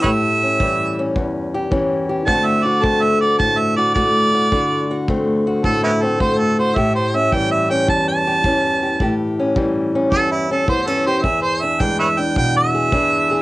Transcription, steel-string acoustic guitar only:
Already playing: G3
0.04 A2 G4
0.43 C#4
0.61 E3 G3
0.99 C#4
1.16 E2
1.54 G4
1.71 E3 C#4
2.09 G4
2.26 D3 A3 C4 F#4
2.65 F#4
2.82 A3 C4
3.22 F#4
3.40 A2
3.78 F#4
3.96 A3 F#4
4.34 F#4
4.52 D3 F#4
4.91 F#4
5.09 A3 C4
5.47 F#4
5.65 A2
6.03 C4
6.20 A3 F#4
6.59 F#4
6.76 A2 G4
7.14 C#4
7.32 E3 G3
7.71 C#4
7.88 E2
8.27 G4
8.45 E3 C#4
8.83 G4
9.01 A2 G4
9.39 C#4
9.56 E3 G3
9.95 C#4
10.13 E2
10.51 C#4
10.68 E3 B3
10.87 C#4
11.07 G4
11.24 E2 G#4
11.63 D4
11.80 E3 G#3
12.19 D4
12.37 B2
12.75 G#4
12.93 E3 D4
13.31 G#4

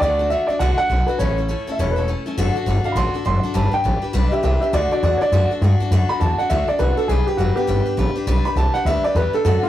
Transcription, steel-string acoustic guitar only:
0.02 D3 A3 D4 F#4 A4
0.19 D4 F#4 A4
0.30 A3 D4 F#4 A4
0.49 D4 F#4 A4
0.60 D3 A3 D4 F#4 A4
0.78 D4 F#4 A4
0.90 A3 D4 F#4 A4
1.08 D4 F#4 A4
1.19 A2 E3 A3 C#4 E4 A4
1.38 A3 C#4 E4 A4
1.48 A3 C#4 E4 A4
1.67 A3 C#4 E4 A4
1.79 A2 E3 A3 C#4 E4 A4
1.96 A3 C#4 E4 A4
2.08 A3 C#4 E4 A4
2.26 A3 C#4 E4 A4
2.38 D3 A3 D4 F#4 A4
2.56 D4 F#4 A4
2.66 A3 D4 F#4 A4
2.84 D4 F#4 A4
2.96 D3 A3 D4 F#4 A4
3.14 D4 F#4 A4
3.25 A3 D4 F#4 A4
3.43 D4 F#4 A4
3.54 G3 D4 G4 B4
3.71 D4 G4 B4
3.84 G3 D4 G4 B4
4.02 D4 G4 B4
4.13 G3 D4 G4 B4
4.32 D4 G4 B4
4.43 G3 D4 G4 B4
4.62 D4 G4 B4
4.73 D3 A3 D4 F#4 A4
4.91 D4 F#4 A4
5.03 A3 D4 F#4 A4
5.21 D4 F#4 A4
5.32 D3 A3 D4 F#4 A4
5.51 D4 F#4 A4
5.62 A3 D4 F#4 A4
5.80 D4 F#4 A4
5.92 D3 A3 D4 F#4 A4
6.10 D4 F#4 A4
6.21 A3 D4 F#4 A4
6.39 D4 F#4 A4
6.50 D3 A3 D4 F#4 A4
6.68 D4 F#4 A4
6.79 A3 D4 F#4 A4
6.97 D4 F#4 A4
7.09 G3 D4 G4 B4
7.27 D4 G4 B4
7.38 G3 D4 G4 B4
7.57 D4 G4 B4
7.67 G3 D4 G4 B4
7.86 D4 G4 B4
7.97 G3 D4 G4 B4
8.16 D4 G4 B4
8.27 G3 D4 G4 B4
8.45 D4 G4 B4
8.56 G3 D4 G4 B4
8.75 D4 G4 B4
8.86 G3 D4 G4 B4
9.04 D4 G4 B4
9.15 G3 D4 G4 B4
9.33 D4 G4 B4
9.45 D3 A3 D4 F#4 A4
9.64 D4 F#4 A4

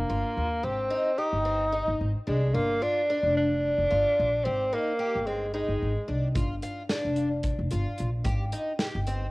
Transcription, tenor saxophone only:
Already playing: A#3
0.64 C4
1.18 D#4
2.28 G#3
2.55 A#3
2.83 D4
3.37 D4
4.45 C4
4.74 A#3
5.27 G#3
5.54 G#3

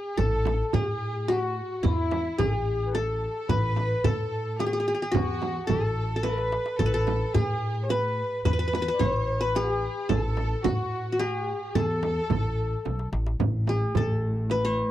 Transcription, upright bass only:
0.19 A1
0.74 A2
1.84 E2
2.40 A1
3.50 A1
4.05 A2
5.14 E2
5.70 A1
6.80 A1
7.36 A2
8.46 E2
9.00 A1
10.11 A1
10.66 A2
11.75 E2
12.30 A1
12.86 B1
13.13 A1
13.40 A1
13.95 A1

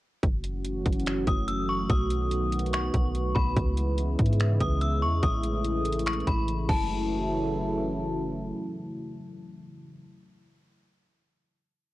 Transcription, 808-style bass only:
0.23 F#1
0.86 F#1
1.27 F#1
1.90 B1
2.94 B1
3.36 B1
3.56 C#2
4.19 G#2
4.61 C#2
5.02 E2
5.23 A1
6.27 A1
6.69 F#1

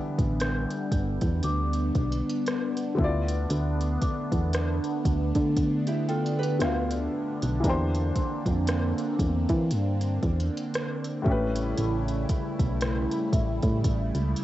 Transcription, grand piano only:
Already playing: E3 B3 D4 E4 G4
2.95 D3 B3
2.99 E4 F4
3.04 D5
6.59 D3 B3 F4 E5
6.64 F5
7.60 E3 A#3
7.65 D4 G4
7.69 C5
11.22 A2 A3
11.27 C#4 G4
11.32 B4

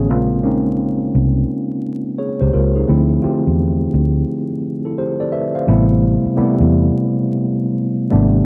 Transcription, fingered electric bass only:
Already playing: A1
0.10 A#1
1.15 C2
2.42 C#2
2.54 C#2
2.89 D2
3.25 muted fingered electric bass stroke
3.47 E2
3.94 D2
5.68 A1
6.25 muted fingered electric bass stroke
6.38 muted fingered electric bass stroke
6.60 E2
8.13 G#1

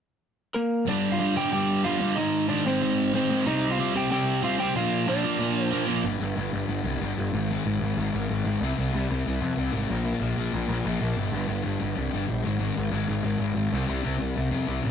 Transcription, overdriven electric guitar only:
0.87 G2 D3 G3
1.19 G2 D3 G3
1.36 G2 D3 G3
1.52 G2 D3 G3
1.84 G2 D3 G3
2.00 G2 D3 G3
2.17 G#2 D#3 G#3
2.50 G#2 D#3 G#3
2.66 G#2 D#3 G#3
2.81 G#2 D#3 G#3
3.14 G#2 D#3 G#3
3.30 G#2 D#3 G#3
3.46 C3 G3 C4
3.79 C3 G3 C4
3.95 C3 G3 C4
4.10 C3 G3 C4
4.42 C3 G3 C4
4.59 C3 G3 C4
4.75 A#2 F3 A#3
5.07 A#2 F3 A#3
5.24 A#2 F3 A#3
5.39 A#2 F3 A#3
5.71 A#2 F3 A#3
5.87 A#2 F3 A#3

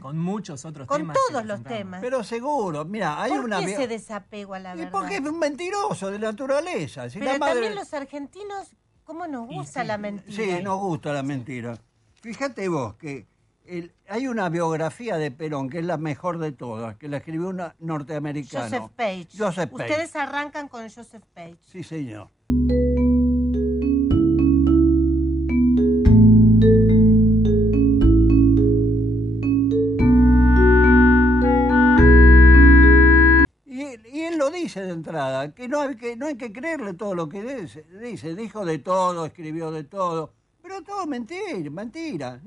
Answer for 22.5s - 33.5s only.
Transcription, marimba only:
22.69 B4
22.97 B3
23.54 G#4
23.82 C#4
24.11 E4
24.39 C#4
24.67 E4
25.49 B3
25.77 G#4
26.05 A3
26.62 A4
26.90 A3
27.45 G#4
27.73 C#4
28.01 E4
28.30 C#4
28.57 G#4
29.43 C#4
29.71 A4
29.99 B3
30.56 F#4
30.84 B3
31.42 B4
31.70 B3
31.98 G#4
32.54 C#4
32.83 G#4
33.39 C#4

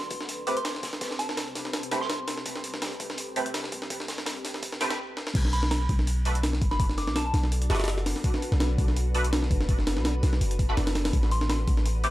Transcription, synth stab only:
0.47 A3 C4 G4 B4
1.92 A3 C4 G4 B4
3.36 A3 C4 G4 B4
4.81 A3 C4 G4 B4
6.25 A3 D4 F#4 B4
7.70 A3 D4 F#4 B4
9.15 A3 D4 F#4 B4
10.69 A3 D4 F#4 B4
12.04 A3 C4 G4 B4

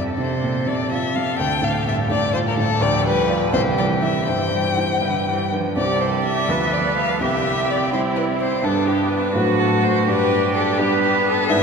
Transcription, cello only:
Already playing: C3
1.40 D3
2.82 F3
3.55 E3
4.28 E3
5.04 D3
5.29 E3
5.54 F3
5.78 G4
6.50 B4
7.22 G4
7.94 E4
8.64 D4
9.35 F#4
10.07 G4
10.78 B4
11.50 G#4

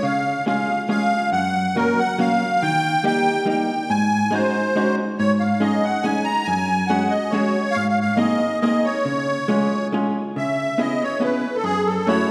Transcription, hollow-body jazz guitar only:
0.03 C#3
0.46 G#3 C#4 F4 G#4
0.89 G#3 C#4 F4 G#4
1.32 F#2
1.76 F#3 A#3 C#4 F#4
2.18 F#3 A#3 C#4 F#4
2.63 D#3
3.04 G3 A#3 D#4 G4
3.45 G3 A#3 D#4 G4
3.90 G#2
4.31 G#3 C#4 D#4 F#4
4.76 G#3 C#4 D#4 F#4
5.20 G#2
5.60 G#3 C#4 D#4 G#4
6.04 G#3 C#4 D#4 G#4
6.48 F#2
6.90 G#3 C#4 F#4 G#4
7.33 G#3 C#4 F#4 G#4
7.76 G#2
8.17 A#3 C4 D#4 G#4
8.62 A#3 C4 D#4 G#4
9.05 C#3
9.48 G#3 C#4 F4 G#4
9.92 G#3 C#4 F4 G#4
10.36 C#3
10.78 B3 C#4 E4 G#4
11.20 B3 C#4 E4 G#4
11.64 F#2
12.07 A3 C#4 E4 F#4

